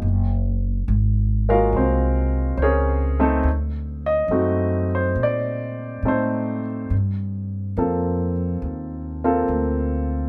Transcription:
0.02 upright bass F#1
0.88 upright bass G#1
1.49 grand piano G#3 A#3 F4 F#4 A#4 F5
1.73 upright bass C2, grand piano C5
1.77 grand piano C4
2.57 upright bass C#2, grand piano C5
2.62 grand piano C#4 G#4 A#4 C#5
3.19 grand piano A3 C4 D#4 A4
3.43 upright bass D2
4.06 grand piano D#5
4.28 upright bass F#2, grand piano A3 C4 D#4 F#4
4.95 grand piano C5
5.16 upright bass A#2
5.23 grand piano D5
6.03 upright bass A2, grand piano A3 C4 D#4 A4
6.08 grand piano C5
6.90 upright bass G2
7.77 upright bass F2, grand piano A#3 C4 F4 A4
8.62 upright bass D#2
9.24 grand piano A#3 C4 F4 A4
9.48 upright bass D2

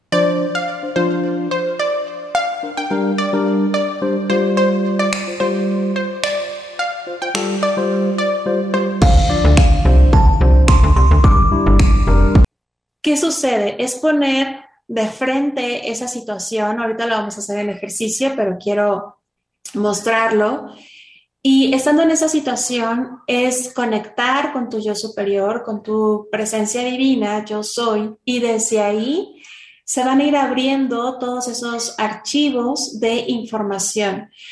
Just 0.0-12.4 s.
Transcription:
0.12 tine electric piano F3 D4 C5, synth pluck D5
0.55 synth pluck F5
0.83 tine electric piano D4 C5
0.96 tine electric piano F3 D4 F4, synth pluck C5
1.51 synth pluck C5
1.79 synth pluck D5
2.35 synth pluck F5
2.63 tine electric piano D4 A#4
2.77 tine electric piano D4 A#4, synth pluck G5
2.91 tine electric piano G3 D4 A#4
3.18 synth pluck D5
3.33 tine electric piano G3 D4 A#4
3.74 synth pluck D5
4.02 tine electric piano G3 D4 C5
4.29 tine electric piano G3 F4 C5, synth pluck C5
4.57 synth pluck C5
4.99 synth pluck D5
5.13 finger snap
5.28 tine electric piano F4 C5
5.40 tine electric piano G3 F4 C5, synth pluck C5
5.96 synth pluck C5
6.24 synth pluck D5, finger snap
6.79 synth pluck F5
7.07 tine electric piano F4 C5
7.22 tine electric piano F4 C5, synth pluck G5
7.35 tine electric piano G3 F4 A4, finger snap
7.63 synth pluck D5
7.77 tine electric piano G3 F4 C5
8.18 synth pluck D5
8.46 tine electric piano G3 F4 C5
8.74 tine electric piano G3 F4 C5, synth pluck C5
9.01 fm bass D2, tine electric piano F3 D4 C5, synth bell F5, kick, crash
9.29 tine electric piano F3 D4 D5
9.44 fm bass D2
9.57 synth bell F5, finger snap, kick
9.85 fm bass C2, tine electric piano F3 D4 C5
10.13 fm bass D2, synth bell A5, kick
10.40 fm bass C2, tine electric piano F3 D4 C5
10.68 synth bell C6, finger snap, kick
10.83 fm bass D2
10.96 fm bass C2, synth bell C6
11.11 fm bass D2
11.24 fm bass G1, tine electric piano G3 D4 A#4, synth bell D6, kick
11.51 tine electric piano G3 D4 E4
11.66 fm bass G1
11.79 finger snap, kick
12.07 fm bass F1, tine electric piano G3 D4 A#4
12.35 fm bass G1, kick

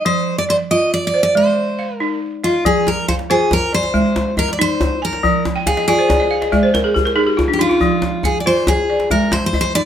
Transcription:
Already playing: balafon D#5
0.05 balafon F3, steel-string acoustic guitar C5
0.38 steel-string acoustic guitar D5
0.49 steel-string acoustic guitar C5, balafon D5
0.71 balafon F4, steel-string acoustic guitar D#5
0.94 steel-string acoustic guitar D5
1.07 steel-string acoustic guitar D5
1.14 balafon C5
1.23 steel-string acoustic guitar D5
1.35 balafon G#3, steel-string acoustic guitar C5
1.79 balafon F5
1.96 steel-string acoustic guitar A#4
2.00 balafon D#4
2.44 steel-string acoustic guitar F4, balafon D#5
2.65 balafon F3, steel-string acoustic guitar G#4, djembe bass
2.76 djembe slap
2.87 steel-string acoustic guitar A#4, djembe slap, djembe tone
3.08 steel-string acoustic guitar C5, balafon F5, djembe bass
3.19 djembe slap
3.30 balafon F4 C5, steel-string acoustic guitar G#4
3.51 steel-string acoustic guitar A#4, djembe slap, djembe bass
3.73 steel-string acoustic guitar C5, balafon D5
3.83 djembe slap
3.94 balafon G#3, djembe bass
4.16 djembe slap, djembe tone
4.37 steel-string acoustic guitar A#4, balafon D#5, djembe bass
4.48 djembe slap
4.53 steel-string acoustic guitar D5
4.59 balafon D#4, steel-string acoustic guitar C5, djembe slap
4.81 djembe slap, djembe tone, djembe bass
5.02 steel-string acoustic guitar A#4, balafon G#5
5.13 djembe slap
5.23 balafon F3, djembe bass
5.34 djembe slap
5.45 djembe slap, djembe tone
5.56 balafon G5
5.66 steel-string acoustic guitar G#4, balafon F5, djembe slap, djembe bass
5.77 balafon D#5, djembe slap
5.88 balafon F4 D5, steel-string acoustic guitar G#4, djembe slap
5.99 balafon C5
6.09 balafon D5, djembe slap, djembe tone, djembe bass
6.20 balafon D#5
6.31 balafon F5
6.42 balafon D#5, djembe slap
6.52 balafon G#3 D5, djembe bass
6.63 balafon C5
6.74 balafon A#4, djembe slap, djembe tone
6.84 balafon G#4
6.94 balafon G4, djembe bass
7.05 balafon A#4, djembe slap
7.16 balafon D#4 G#4, djembe slap
7.27 balafon G4
7.37 balafon F4, djembe slap, djembe bass
7.48 balafon D4
7.53 steel-string acoustic guitar G4
7.59 balafon D#4, steel-string acoustic guitar F4
7.69 balafon F4, djembe slap
7.81 balafon F3, djembe bass
7.92 djembe slap
8.02 djembe slap, djembe tone
8.23 steel-string acoustic guitar G#4, balafon F5, djembe slap, djembe bass
8.40 steel-string acoustic guitar D5
8.46 balafon F4 C5, steel-string acoustic guitar C5
8.67 steel-string acoustic guitar G#4, djembe slap, djembe tone, djembe bass
8.90 balafon D5
9.00 djembe slap
9.10 balafon G#3, steel-string acoustic guitar A#4, djembe bass
9.32 steel-string acoustic guitar C5, djembe slap, djembe tone
9.46 steel-string acoustic guitar C5
9.53 balafon D#5, djembe bass
9.61 steel-string acoustic guitar C5, djembe slap
9.75 balafon D#4, steel-string acoustic guitar D5, djembe slap

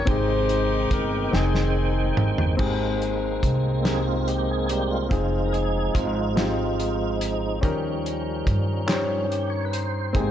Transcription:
0.05 upright bass G#1, grand piano C3 G#3 C4 D#4 G4, tonewheel organ D#3 G#3 C4 G5, saxophone section D#4 G4 C5, kick, closed hi-hat
0.49 closed hi-hat
0.91 upright bass G1, saxophone section A#4, kick, closed hi-hat
1.31 upright bass F1, grand piano C4 D#4 G#4 G5, saxophone section C4 D#4 G#4, snare
1.55 snare
2.17 upright bass G1, mid tom
2.38 floor tom
2.57 upright bass G#1, grand piano G#2 C4 D#4 G4 G#4, tonewheel organ G#3 A#3 C4, kick, crash
3.02 closed hi-hat
3.43 upright bass C2, kick, closed hi-hat
3.83 grand piano C4 D#4 G4 A#4, snare, closed hi-hat
3.87 tonewheel organ G#4
4.07 tonewheel organ F4
4.28 tonewheel organ G4, closed hi-hat
4.50 tonewheel organ G#4
4.69 tonewheel organ G3 A#3 C4 G4, closed hi-hat
4.91 tonewheel organ F4
5.09 upright bass F1, tonewheel organ F3 G#3 D#4, grand piano C4 D#4 F4 G#4, kick, closed hi-hat
5.46 tonewheel organ A#4
5.53 tonewheel organ G#4, closed hi-hat
5.94 upright bass G#1, tonewheel organ F4, kick, closed hi-hat
6.36 grand piano C4 D#4 F4 G4, snare, closed hi-hat
6.80 closed hi-hat
7.21 closed hi-hat
7.61 upright bass D#2, grand piano D#3 C#4 D#4 G4 A#4, tonewheel organ F3 G3 C#4, kick, closed hi-hat
8.06 closed hi-hat
8.47 upright bass G2, kick, closed hi-hat
8.86 tonewheel organ F3 G3 C#4, grand piano C#4 D#4 G4 C5, snare, clap, closed hi-hat
8.96 grand piano C#5
9.30 tonewheel organ G4, closed hi-hat
9.50 tonewheel organ C#5
9.65 tonewheel organ B4
9.73 tonewheel organ C5, closed hi-hat
10.13 upright bass G#1, grand piano G#2 C4 D#4 G4 G#4, tonewheel organ G#3 A#3 C4, kick, closed hi-hat

